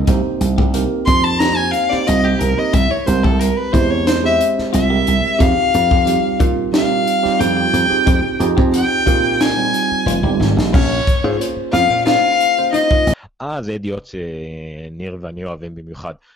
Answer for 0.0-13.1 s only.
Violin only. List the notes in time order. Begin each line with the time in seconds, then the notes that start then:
1.06 C6
1.24 A5
1.39 A#5
1.56 G#5
1.71 F5
1.90 D5
2.08 D#5
2.25 G4
2.40 A#4
2.58 D#5
2.74 E5
2.91 C#5
3.06 C5
3.24 A4
3.40 A#4
3.57 B4
3.72 C5
3.90 C#5
4.07 C5
4.25 E5
4.75 E5
5.41 F5
6.74 F5
7.40 G5
8.74 G5
9.40 G#5
10.73 C#5
11.73 F5
12.06 F5
12.73 D#5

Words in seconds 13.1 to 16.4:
אה, זה ידיעות שניר ואני אוהבים במיוחד.